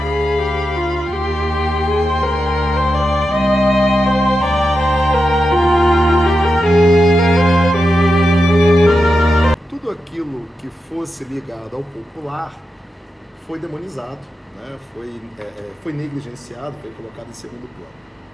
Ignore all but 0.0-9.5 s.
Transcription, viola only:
0, 0, Header, 1, 2, 480
1, 0, Start_track
1, 0, Key_signature, -3, "minor"
1, 0, Tempo, 736196
1, 734, Time_signature, 6, 3, 24, 8
1, 3607, Tempo, 743494
1, 6196, End_track
2, 0, Start_track
2, 0, Title_t, "Viola"
2, 0, Program_c, 0, 41
2, 19, Note_on_c, 0, 68, 58
2, 253, Note_on_c, 0, 67, 58
2, 263, Note_off_c, 0, 68, 0
2, 495, Note_on_c, 0, 65, 56
2, 505, Note_off_c, 0, 67, 0
2, 733, Note_on_c, 0, 67, 65
2, 742, Note_off_c, 0, 65, 0
2, 1216, Note_on_c, 0, 68, 64
2, 1226, Note_off_c, 0, 67, 0
2, 1333, Note_off_c, 0, 68, 0
2, 1338, Note_on_c, 0, 72, 64
2, 1451, Note_on_c, 0, 70, 74
2, 1461, Note_off_c, 0, 72, 0
2, 1803, Note_on_c, 0, 72, 65
2, 1813, Note_off_c, 0, 70, 0
2, 1918, Note_on_c, 0, 74, 71
2, 1928, Note_off_c, 0, 72, 0
2, 2159, Note_on_c, 0, 75, 84
2, 2169, Note_off_c, 0, 74, 0
2, 2648, Note_on_c, 0, 72, 74
2, 2658, Note_off_c, 0, 75, 0
2, 2884, Note_on_c, 0, 74, 85
2, 2894, Note_off_c, 0, 72, 0
2, 3115, Note_off_c, 0, 74, 0
2, 3119, Note_on_c, 0, 72, 83
2, 3350, Note_on_c, 0, 70, 86
2, 3360, Note_off_c, 0, 72, 0
2, 3592, Note_on_c, 0, 65, 91
2, 3601, Note_off_c, 0, 70, 0
2, 4076, Note_on_c, 0, 67, 73
2, 4085, Note_off_c, 0, 65, 0
2, 4201, Note_on_c, 0, 70, 81
2, 4211, Note_off_c, 0, 67, 0
2, 4314, Note_on_c, 0, 68, 86
2, 4324, Note_off_c, 0, 70, 0
2, 4673, Note_on_c, 0, 70, 75
2, 4682, Note_off_c, 0, 68, 0
2, 4788, Note_on_c, 0, 72, 84
2, 4798, Note_off_c, 0, 70, 0
2, 5035, Note_on_c, 0, 67, 86
2, 5045, Note_off_c, 0, 72, 0
2, 5516, Note_off_c, 0, 67, 0
2, 5520, Note_on_c, 0, 68, 84
2, 5762, Note_on_c, 0, 70, 86
2, 5772, Note_off_c, 0, 68, 0
2, 6129, Note_on_c, 0, 72, 78
2, 6138, Note_off_c, 0, 70, 0
2, 6196, Note_off_c, 0, 72, 0
2, 6196, End_track
0, 0, End_of_file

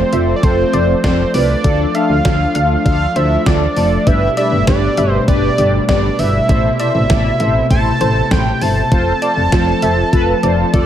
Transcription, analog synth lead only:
0, 0, Header, 1, 2, 480
1, 0, Start_track
1, 0, Tempo, 606061
1, 1302, Time_signature, 4, 2, 24, 8
1, 8596, End_track
2, 0, Start_track
2, 0, Title_t, "Analog synth lead"
2, 0, Program_c, 0, 81
2, 0, Note_on_c, 0, 72, 97
2, 282, Note_off_c, 0, 72, 0
2, 287, Note_on_c, 0, 74, 73
2, 343, Note_on_c, 0, 72, 100
2, 354, Note_off_c, 0, 74, 0
2, 818, Note_off_c, 0, 72, 0
2, 823, Note_on_c, 0, 72, 97
2, 1046, Note_off_c, 0, 72, 0
2, 1063, Note_on_c, 0, 74, 108
2, 1543, Note_on_c, 0, 77, 114
2, 1554, Note_off_c, 0, 74, 0
2, 2258, Note_off_c, 0, 77, 0
2, 2263, Note_on_c, 0, 77, 110
2, 2503, Note_on_c, 0, 76, 102
2, 2515, Note_off_c, 0, 77, 0
2, 2743, Note_on_c, 0, 74, 104
2, 2755, Note_off_c, 0, 76, 0
2, 3224, Note_on_c, 0, 76, 110
2, 3235, Note_off_c, 0, 74, 0
2, 3459, Note_off_c, 0, 76, 0
2, 3464, Note_on_c, 0, 76, 101
2, 3686, Note_off_c, 0, 76, 0
2, 3703, Note_on_c, 0, 74, 102
2, 4051, Note_off_c, 0, 74, 0
2, 4051, Note_on_c, 0, 72, 102
2, 4151, Note_off_c, 0, 72, 0
2, 4184, Note_on_c, 0, 74, 111
2, 4631, Note_off_c, 0, 74, 0
2, 4663, Note_on_c, 0, 74, 99
2, 4903, Note_on_c, 0, 76, 115
2, 4915, Note_off_c, 0, 74, 0
2, 5379, Note_off_c, 0, 76, 0
2, 5383, Note_on_c, 0, 76, 119
2, 6071, Note_off_c, 0, 76, 0
2, 6103, Note_on_c, 0, 81, 119
2, 6584, Note_on_c, 0, 79, 108
2, 6596, Note_off_c, 0, 81, 0
2, 6824, Note_on_c, 0, 81, 127
2, 6836, Note_off_c, 0, 79, 0
2, 8499, Note_off_c, 0, 81, 0
2, 8503, Note_on_c, 0, 69, 105
2, 8596, Note_off_c, 0, 69, 0
2, 8596, End_track
0, 0, End_of_file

